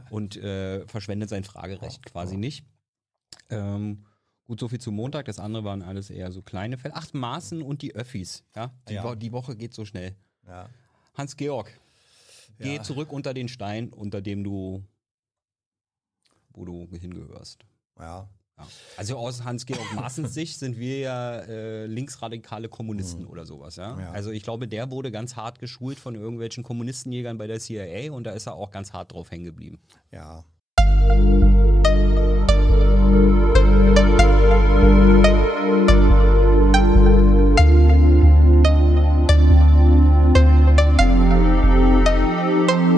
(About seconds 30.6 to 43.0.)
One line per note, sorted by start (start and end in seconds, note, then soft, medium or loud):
30.78 31.39 G1 loud
30.78 37.55 G3 medium
30.78 40.95 D4 medium
30.78 40.95 F4 medium
30.78 37.55 A4 medium
30.78 37.55 A#4 medium
30.78 31.18 F5 loud
31.42 32.44 G1 loud
31.85 32.05 D#5 medium
32.48 32.69 G1 loud
32.48 32.88 D5 loud
32.69 33.51 G1 loud
33.55 34.16 G1 loud
33.55 33.95 C5 medium
33.96 34.17 D5 medium
34.18 34.80 G1 loud
34.18 34.59 F5 loud
34.82 35.43 G1 loud
35.24 35.45 D#5 medium
35.88 36.09 G1 loud
35.88 36.28 D5 loud
36.10 36.92 G1 loud
36.74 37.55 G5 medium
36.95 37.56 G1 loud
37.57 38.20 D2 loud
37.57 42.97 C4 medium
37.57 37.98 F5 loud
38.23 39.25 D2 medium
38.65 38.85 D#5 medium
39.29 39.49 D2 loud
39.29 39.69 D5 loud
39.50 40.32 D2 loud
40.35 40.97 D2 loud
40.35 40.75 C5 medium
40.78 40.98 D5 medium
40.99 41.61 F1 loud
40.99 42.97 F3 medium
40.99 42.97 D#4 medium
40.99 42.97 G4 medium
40.99 42.97 A4 medium
40.99 41.39 F5 loud
41.63 42.24 F1 loud
42.06 42.26 D#5 medium
42.68 42.97 C5 loud